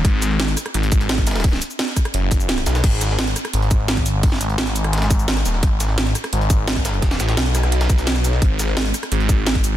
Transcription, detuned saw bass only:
0.05 G#1
0.74 G#1
2.14 F#1
2.66 B1
2.84 G#1
3.53 G#1
4.14 G1
4.41 G#1
5.28 G#1
5.45 D#1
5.63 G#1
6.33 G#1
7.20 A1
7.37 B1
7.90 B1
8.42 G#1
9.12 G#1
9.73 G1

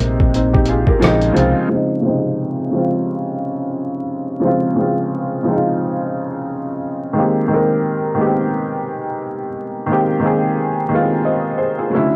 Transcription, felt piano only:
Already playing: C3 G3 G#3 A#3 C4 D#4
0.35 C4 D#4
0.53 D#4 G4
0.68 F4 G#4
0.88 G4 A#4
0.99 C#3 F3 G#3
1.04 C4 D#4
1.33 C#3 F3 G#3
1.37 C4 F4
1.68 C#3 F3 G#3
1.73 C4 D#4
2.01 C3 F3 G#3
2.06 C#3 C4 D#4
2.71 C#3 F3 G#3
2.76 C4 F4
4.40 C#3 F3 G#3
4.45 C4 F4
4.75 C#3 F3 G#3
4.80 C4 F4
5.43 C#3 F3 G#3
5.48 C4 D#4
5.56 F4
7.13 D#3 G#3 A#3
7.18 C4 G4
7.48 D#3 G#3 A#3
7.52 C4 A#4
8.15 D#3 G#3 A#3
8.19 B3 G4
8.26 C4
9.86 D#3 G#3 A#3
9.91 C4 G4
10.20 D#3 G#3 A#3
10.24 C4 G#4
10.89 D#3 G#3 A#3
10.93 B3 F4
11.00 C4
11.25 C5 D#5
11.58 G#4 C5
11.79 F4 G#4
11.90 C#3 F#3 A3
11.95 D3 C#4 E4

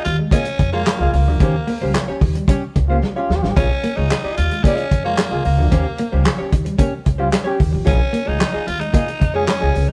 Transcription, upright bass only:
0.06 D#2
0.59 F2
1.00 C#2
1.13 C#2
1.27 D2
1.41 D#2
1.82 C#2
2.09 muted upright bass stroke
2.22 D#2
2.76 C#2
3.30 D#2
3.44 A1
3.57 A#1
3.97 C#2
4.24 muted upright bass stroke
4.38 D#2
4.92 F2
5.32 C#2
5.45 C#2
5.59 D2
5.72 D#2
6.13 C#2
6.40 muted upright bass stroke
6.53 D#2
7.07 C#2
7.60 D#2
7.74 A1
7.87 A#1
8.28 C#2
8.55 muted upright bass stroke
8.68 D#2
9.22 F2
9.62 C#2
9.76 C#2

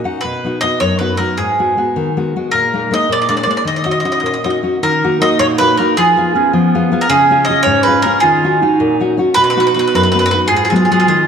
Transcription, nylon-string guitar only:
0.04 C#4 D#4 F#4 F#5
0.24 B2
0.44 B3 D#4 F#4
0.63 B3 D#4 F#4
0.81 F#2
1.01 B3 D#4 F#4
1.19 B3 D#4 F#4
1.38 G#2
1.59 G#3 B3 F#4
1.77 G#3 B3 F#4
1.96 D#3
2.17 G#3 B3 F#4
2.36 G#3 B3 F#4
2.54 A#2
2.74 G#3 A#3 D#4
2.91 G#3 A#3 D#4
3.09 A#2
3.29 G#3 A#3 D4
3.46 G#3 A#3 D4
3.65 D#3
3.85 C#4 D#4 F#4
4.05 C#4 D#4 F#4
4.23 A#2
4.45 C#4 D#4 F#4
4.63 C#4 D#4 F#4
4.83 D#3
5.04 A#3 D#4 F#4
5.21 A#3 D#4 F#4
5.40 A#2
5.60 A#3 D#4 F#4
5.79 A#3 D#4 F#4
5.98 F3
6.17 B3 F4 G#4
6.35 B3 F4 G#4
6.53 F3
6.75 B3 F4 G#4
6.92 B3 F4 G#4
7.10 C#3
7.31 C#4 F4 G#4
7.49 C#4 F4 G#4
7.66 G#2
7.88 C#4 F4 G#4
8.05 C#4 F4 G#4
8.23 D#3
8.44 C#4 D#4 F#4
8.62 C#4 D#4 F#4
8.80 A#2
9.00 C#4 D#4 F#4
9.17 C#4 D#4 F#4
9.37 B2
9.57 B3 D#4 F#4
9.75 B3 D#4 F#4
9.95 F#2
10.15 B3 D#4 F#4
10.33 B3 D#4 F#4
10.51 G#2
10.72 F#3 G#3 B3
10.90 F#3 G#3 B3
11.07 D#3

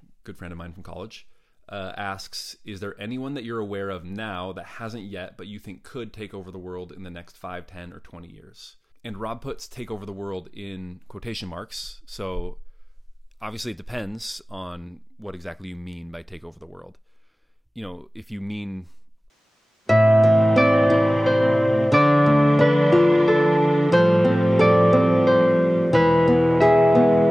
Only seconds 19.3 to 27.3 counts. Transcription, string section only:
19.90 C3 A3 C4
21.94 D3 F3 D4
23.91 A2 G3
25.92 E2 B2 G#3

